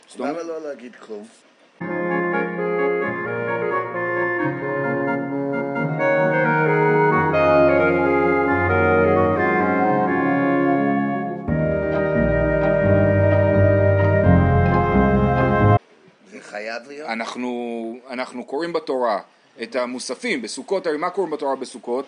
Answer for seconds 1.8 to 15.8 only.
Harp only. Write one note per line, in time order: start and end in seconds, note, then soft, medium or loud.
1.80 5.60 F3 soft
1.80 3.20 G#3 soft
1.80 3.14 F4 soft
1.80 3.19 C#5 soft
3.06 4.54 A#2 soft
3.11 4.46 A#3 soft
3.16 4.51 F4 soft
3.20 7.10 C#5 soft
4.43 5.91 C#3 medium
4.48 5.83 A#3 soft
4.52 5.95 F4 soft
4.57 5.92 A#4 soft
5.80 7.26 D#3 medium
5.84 7.28 A#3 soft
5.89 7.30 F#4 soft
5.93 7.32 A#4 soft
7.15 8.61 F2 medium
7.19 8.64 C#4 soft
7.24 8.66 F4 soft
7.28 8.68 G#4 soft
8.51 9.30 F#2 medium
8.55 9.33 A#3 soft
8.60 10.05 D#4 soft
8.64 9.31 F#4 soft
9.19 10.00 G#2 soft
9.24 9.93 G#3 soft
9.28 10.05 C4 soft
9.33 10.07 F#4 soft
9.90 11.41 C#3 soft
9.94 11.44 G#3 soft
9.98 11.46 C#4 soft
10.03 11.48 F4 soft
11.48 12.89 D#3 medium
11.59 12.50 A#3 soft
11.71 12.38 D#4 soft
11.82 13.30 G4 soft
11.94 12.27 A#4 soft
12.05 13.53 D#5 soft
12.17 14.26 G5 soft
12.29 13.41 A#4 soft
12.39 13.19 D#4 soft
12.52 12.73 A#3 soft
12.63 12.96 G3 soft
12.74 13.07 A#3 soft
12.85 14.25 G2 medium
12.97 13.88 G3 soft
13.09 13.76 A#3 soft
13.20 14.26 D#4 soft
13.31 13.65 G4 soft
13.42 14.25 A#4 soft
13.54 14.26 D#5 medium
13.66 14.25 G4 soft
13.78 14.26 A#3 soft
13.89 14.11 G3 soft
14.00 14.26 D#3 soft
14.12 14.26 G3 soft
14.24 15.62 F2 medium
14.35 15.25 G#3 soft
14.46 15.14 C4 medium
14.58 15.77 F4 soft
14.69 15.02 G#4 medium
14.80 15.77 C5 medium
14.92 15.77 F5 medium
15.03 15.77 G#4 soft
15.15 15.77 C4 medium
15.26 15.47 G#3 soft
15.37 15.62 C3 soft
15.49 15.70 G#3 medium
15.60 15.77 G#2 medium
15.71 15.77 G#3 soft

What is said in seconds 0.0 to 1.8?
למה לא להגיד כלום?